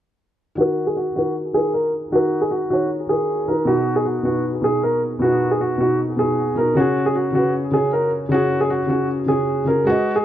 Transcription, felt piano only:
0.55 1.04 D#3 loud
0.55 1.05 D#4 medium
0.55 1.06 F#4 medium
0.60 1.07 A#4 loud
1.13 1.46 D#3 medium
1.13 1.47 D#4 medium
1.13 1.48 F#4 medium
1.18 1.49 A#4 medium
1.52 2.01 D#3 medium
1.52 2.02 D#4 medium
1.52 2.03 F#4 medium
1.57 2.04 A#4 medium
2.10 2.59 D#3 medium
2.10 2.60 D#4 medium
2.10 2.61 F#4 medium
2.15 2.62 A#4 loud
2.68 3.01 D#3 medium
2.68 3.02 D#4 medium
2.68 3.03 F#4 medium
2.73 3.04 C#5 medium
3.07 3.40 D#3 medium
3.07 3.41 D#4 medium
3.07 3.42 F#4 medium
3.12 3.43 A#4 medium
3.46 3.63 D#3 medium
3.46 3.64 D#4 medium
3.46 3.65 F#4 medium
3.51 3.65 A#4 medium
3.65 4.14 B2 medium
3.65 4.15 B3 medium
3.65 4.16 D#4 medium
3.70 4.17 F#4 loud
4.23 4.56 B2 medium
4.23 4.57 B3 medium
4.23 4.58 D#4 medium
4.28 4.59 F#4 medium
4.62 5.11 B2 medium
4.62 5.12 B3 medium
4.62 5.13 D#4 medium
4.67 5.13 G#4 medium
5.20 5.69 B2 loud
5.20 5.70 B3 medium
5.20 5.71 D#4 medium
5.25 5.71 F#4 loud
5.78 6.11 B2 medium
5.78 6.12 B3 medium
5.78 6.13 D#4 medium
5.83 6.13 F#4 medium
6.17 6.50 B2 medium
6.17 6.51 B3 medium
6.17 6.52 D#4 medium
6.22 6.52 F#4 medium
6.55 6.72 B2 medium
6.55 6.73 B3 medium
6.55 6.74 D#4 medium
6.60 6.75 F#4 medium
6.75 7.24 C#3 medium
6.75 7.25 C#4 medium
6.75 7.26 F#4 medium
6.80 7.27 G#4 loud
7.32 7.66 C#3 medium
7.32 7.66 C#4 medium
7.32 7.67 F#4 medium
7.37 7.68 B4 medium
7.71 8.21 C#3 medium
7.71 8.22 C#4 medium
7.71 8.22 F#4 medium
7.77 8.23 G#4 medium
8.29 8.78 C#3 medium
8.29 8.79 C#4 medium
8.29 8.80 F#4 medium
8.34 8.81 G#4 loud
8.87 9.21 C#3 medium
8.87 9.21 C#4 medium
8.87 9.22 F#4 medium
8.92 9.23 G#4 medium
9.26 9.59 C#3 medium
9.26 9.60 C#4 medium
9.26 9.61 F#4 medium
9.32 9.62 G#4 medium
9.64 9.82 C#3 medium
9.64 9.83 C#4 medium
9.64 9.84 F#4 medium
9.70 9.84 G#4 medium
9.84 10.24 G#3 medium
9.84 10.24 G#4 medium
9.84 10.24 B4 medium
9.89 10.24 D#5 loud

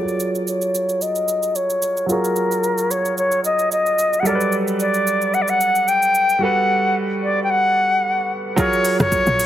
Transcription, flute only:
0.00 0.44 C#5 medium
0.48 1.03 C#5 medium
1.02 1.57 D#5 medium
1.56 2.09 C#5 medium
2.10 2.92 A#4 medium
2.91 3.18 C#5 medium
3.18 3.43 C#5 medium
3.45 3.70 D#5 medium
3.72 4.21 D#5 medium
4.20 4.28 F#5 medium
4.26 4.56 D5 loud
4.80 5.36 D5 medium
5.34 5.43 F#5 loud
5.42 5.51 D5 medium
5.49 5.90 F#5 loud
5.88 6.44 G5 loud
6.42 6.96 F#5 loud
7.23 7.42 D5 medium
7.44 7.52 G5 medium
7.50 8.31 F#5 loud
8.59 8.97 C#5 loud
9.00 9.45 C#5 loud

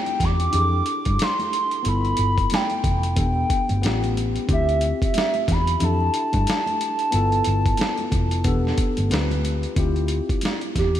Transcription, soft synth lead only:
0.00 0.26 G5 medium
0.24 1.24 D6 loud
1.23 1.87 C6 loud
1.89 2.56 B5 loud
2.54 3.18 G5 loud
3.19 4.13 G5 medium
4.53 5.00 E5 loud
5.04 5.53 E5 medium
5.52 5.85 B5 loud
5.84 9.12 A5 loud
10.79 10.99 G4 medium

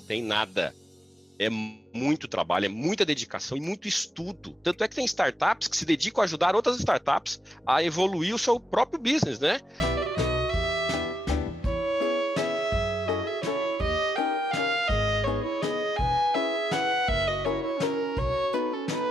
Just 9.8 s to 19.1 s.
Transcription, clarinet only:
9.82 10.03 G4 medium
10.01 10.05 F#4 medium
10.01 10.10 G4 medium
10.09 10.17 F#4 medium
10.17 10.57 F#4 medium
10.55 11.28 G4 medium
11.66 12.36 E4 medium
12.35 13.07 G#4 medium
13.05 13.26 F#4 medium
13.24 13.41 G#4 medium
13.42 13.76 E4 medium
13.79 14.18 G4 medium
14.16 14.53 A#4 medium
14.53 14.93 A#4 medium
14.92 15.26 G#4 medium
15.26 15.44 G#4 medium
15.44 15.64 E4 medium
15.62 16.02 G#4 medium
16.01 16.39 B4 medium
16.37 16.76 G#4 medium
16.75 17.11 B4 medium
17.10 17.30 A#4 medium
17.28 17.47 F#4 medium
17.46 17.63 E4 medium
17.63 17.79 E4 medium
17.78 18.20 C#4 medium
18.19 18.57 F#4 medium
18.55 18.75 D#4 medium
18.73 18.90 C#4 medium
18.91 19.11 D#4 medium

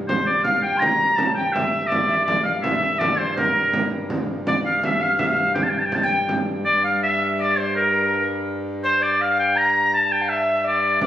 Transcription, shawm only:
0.08 0.25 C5 medium
0.26 0.43 D5 medium
0.43 0.61 F5 loud
0.62 0.81 G5 loud
0.79 1.18 A#5 loud
1.16 1.34 A5 loud
1.34 1.54 G5 medium
1.53 1.88 E5 medium
1.87 2.24 D5 medium
2.24 2.43 D5 medium
2.43 2.52 F5 medium
2.62 3.00 E5 medium
2.98 3.20 D5 medium
3.18 3.37 C5 medium
3.37 3.88 A#4 medium
4.47 4.55 D5 medium
4.65 4.86 F5 medium
4.85 5.04 E5 medium
5.03 5.21 F5 medium
5.19 5.30 E5 loud
5.29 5.53 F5 medium
5.54 5.64 G5 medium
5.62 5.71 A5 medium
5.69 5.80 G5 medium
5.78 5.87 A5 medium
5.85 5.96 G5 medium
5.94 6.05 A5 medium
6.04 6.29 G5 loud
6.65 6.82 D5 loud
6.85 7.01 F5 medium
7.03 7.33 E5 loud
7.33 7.42 E5 medium
7.41 7.59 D5 loud
7.58 7.75 C5 medium
7.75 8.26 A#4 medium
8.84 9.04 C5 loud
9.02 9.23 D5 loud
9.21 9.39 F5 loud
9.39 9.58 G5 loud
9.57 9.93 A#5 loud
9.94 10.13 A5 loud
10.11 10.30 G5 loud
10.29 10.65 E5 medium
10.66 11.00 D5 medium
11.02 11.06 D5 loud

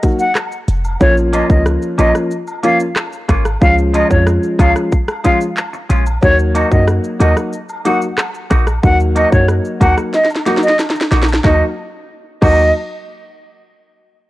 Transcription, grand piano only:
0.03 0.21 F#3 medium
0.03 0.21 A#3 medium
0.03 0.21 D#4 medium
0.03 0.21 F#4 medium
1.00 1.46 F3 medium
1.00 1.46 A#3 medium
1.00 1.46 C#4 medium
1.00 1.46 F4 loud
1.49 1.95 F3 medium
1.49 1.95 A#3 medium
1.49 1.95 C#4 medium
1.49 1.95 F4 medium
1.98 2.28 F3 medium
1.98 2.29 A#3 medium
1.98 2.29 C#4 medium
1.98 2.29 F4 medium
2.63 2.81 F3 medium
2.63 2.81 A#3 medium
2.63 2.82 C#4 medium
2.63 2.82 F4 medium
3.61 4.07 F3 loud
3.61 4.07 G#3 medium
3.61 4.07 C#4 medium
3.61 4.07 F4 loud
4.10 4.55 F3 medium
4.10 4.56 G#3 medium
4.10 4.56 C#4 medium
4.10 4.56 F4 medium
4.59 4.89 F3 medium
4.59 4.89 G#3 medium
4.59 4.90 C#4 medium
4.59 4.90 F4 medium
5.24 5.42 F3 medium
5.24 5.42 G#3 medium
5.24 5.42 C#4 medium
5.24 5.43 F4 medium
6.22 6.67 F#3 loud
6.22 6.67 A#3 medium
6.22 6.68 D#4 medium
6.22 6.68 F#4 loud
6.71 7.16 F#3 medium
6.71 7.16 A#3 medium
6.71 7.17 D#4 medium
6.71 7.17 F#4 medium
7.20 7.50 F#3 medium
7.20 7.50 A#3 medium
7.20 7.50 D#4 medium
7.20 7.51 F#4 medium
7.85 8.03 F#3 medium
7.85 8.03 A#3 medium
7.85 8.03 D#4 medium
7.85 8.03 F#4 medium
8.83 9.28 F#3 medium
8.83 9.28 A#3 medium
8.83 9.28 D#4 medium
8.83 9.29 F#4 loud
9.32 9.77 F#3 medium
9.32 9.77 A#3 medium
9.32 9.77 D#4 medium
9.32 9.77 F#4 medium
9.81 10.11 F#3 medium
9.81 10.11 A#3 medium
9.81 10.11 D#4 medium
9.81 10.11 F#4 medium
10.46 10.64 F#3 medium
10.46 10.64 A#3 medium
10.46 10.64 D#4 medium
10.46 10.64 F#4 medium
11.44 11.62 F#3 medium
11.44 11.62 A#3 medium
11.44 11.63 D#4 medium
11.44 11.63 F#4 loud
12.42 12.66 F#3 medium
12.42 12.66 A#3 medium
12.42 12.67 D#4 medium
12.42 12.67 F#4 loud

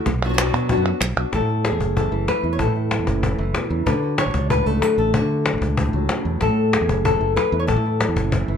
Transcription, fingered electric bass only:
0.06 0.50 B1 loud
0.54 0.75 B2 medium
0.77 0.92 F#2 medium
1.01 1.16 B1 medium
1.17 1.24 B1 medium
1.33 1.40 A1 medium
1.41 1.70 A2 medium
1.72 1.79 E2 medium
1.80 2.09 F#1 medium
2.12 2.27 F#1 medium
2.44 2.58 E2 medium
2.59 2.67 A1 medium
2.67 2.97 A2 medium
2.99 3.07 E2 medium
3.07 3.36 F#1 medium
3.38 3.53 F#1 medium
3.70 3.85 E2 medium
3.86 3.94 D2 medium
3.94 4.24 D3 medium
4.26 4.34 A1 medium
4.34 4.64 C#2 medium
4.66 4.81 C#2 medium
4.98 5.13 A1 medium
5.14 5.21 D2 medium
5.22 5.51 D3 medium
5.53 5.61 A1 medium
5.61 5.91 C#2 medium
5.93 6.08 C#2 medium
6.25 6.40 E2 medium
6.41 6.48 A1 medium
6.49 6.78 A2 medium
6.81 6.88 E2 medium
6.89 7.18 F#1 medium
7.21 7.35 F#1 medium
7.52 7.67 E2 medium
7.69 7.76 A1 medium
7.76 8.06 A2 medium
8.08 8.16 E2 medium
8.16 8.46 F#1 medium
8.48 8.57 F#1 medium

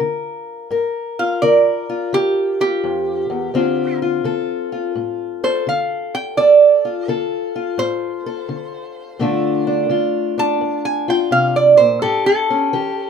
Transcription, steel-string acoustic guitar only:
0.00 0.66 D3 medium
0.00 0.73 F4 medium
0.00 0.69 A#4 medium
0.70 1.37 G2 medium
0.70 1.42 A#4 medium
1.19 1.89 F4 medium
1.42 2.08 D3 medium
1.42 3.52 A#4 medium
1.89 2.60 F4 medium
2.13 2.79 D3 medium
2.60 3.56 F4 medium
2.83 3.29 F2 medium
3.30 3.53 E2 medium
3.54 4.20 D2 medium
3.54 4.24 D3 medium
3.54 6.35 C4 medium
3.54 4.02 F4 medium
4.02 4.72 F4 medium
4.24 4.91 D3 medium
4.24 5.43 A4 medium
4.72 6.84 F4 medium
4.95 5.62 A2 medium
5.44 6.38 A4 medium
5.67 6.33 D3 medium
6.37 7.03 D2 medium
6.37 7.09 A4 medium
6.85 7.55 F4 medium
7.08 7.74 D3 medium
7.08 8.26 A4 medium
7.56 9.17 F4 medium
7.78 8.44 A2 medium
8.26 9.22 A4 medium
8.49 9.15 D3 medium
9.19 9.85 A#2 medium
9.19 9.88 D3 medium
9.19 12.06 A3 medium
9.19 9.66 D4 medium
9.19 9.89 F4 medium
9.67 10.36 D4 medium
9.89 10.56 D3 medium
9.89 11.07 F4 medium
10.38 11.99 D4 medium
10.61 11.27 F2 medium
11.08 11.99 F4 medium
11.31 11.78 C3 medium
11.79 12.02 A#2 medium
12.03 12.68 A2 medium
12.03 12.72 G4 medium
12.50 13.09 C#4 medium
12.73 13.09 E3 medium
12.73 13.09 G4 medium

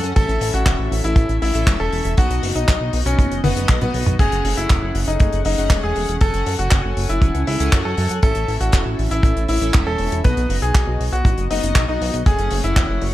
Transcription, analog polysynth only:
0.00 0.13 C#4 medium
0.00 0.13 A4 medium
0.00 0.13 F#5 loud
0.00 0.13 G#5 medium
0.16 1.52 C#4 medium
0.16 1.52 E4 medium
0.16 1.52 A4 medium
0.16 1.52 E5 medium
1.55 2.15 C#4 medium
1.55 2.15 E4 medium
1.55 2.15 A4 medium
1.55 2.15 E5 loud
2.18 3.41 B3 medium
2.18 3.41 D#4 medium
2.18 3.41 F#4 medium
2.18 3.41 D#5 medium
3.44 3.79 B3 loud
3.44 3.79 D#4 medium
3.44 3.79 F#4 medium
3.44 3.79 D#5 loud
3.82 4.16 B3 medium
3.82 4.16 D#4 medium
3.82 4.16 F#4 medium
3.82 4.16 D#5 medium
4.19 5.55 A3 medium
4.19 5.55 C#4 medium
4.19 5.55 G#4 medium
4.19 5.55 F#5 medium
5.58 6.18 A3 medium
5.58 6.18 C#4 medium
5.58 6.18 G#4 medium
5.58 6.18 F#5 loud
6.21 7.57 C#4 medium
6.21 7.57 A4 medium
6.21 7.57 F#5 medium
6.21 7.57 G#5 medium
7.60 8.20 C#4 medium
7.60 8.20 A4 medium
7.60 8.20 F#5 loud
7.60 8.20 G#5 medium
8.23 9.58 C#4 medium
8.23 9.58 E4 medium
8.23 9.58 A4 medium
8.23 9.58 E5 medium
9.61 10.21 C#4 medium
9.61 10.21 E4 medium
9.61 10.21 A4 medium
9.61 10.21 E5 loud
10.25 11.48 B3 medium
10.25 11.48 D#4 medium
10.25 11.48 F#4 medium
10.25 11.48 D#5 medium
11.51 11.85 B3 loud
11.51 11.85 D#4 medium
11.51 11.85 F#4 medium
11.51 11.85 D#5 loud
11.88 12.23 B3 medium
11.88 12.23 D#4 medium
11.88 12.23 F#4 medium
11.88 12.23 D#5 medium
12.26 13.13 A3 medium
12.26 13.13 C#4 medium
12.26 13.13 G#4 medium
12.26 13.13 F#5 medium

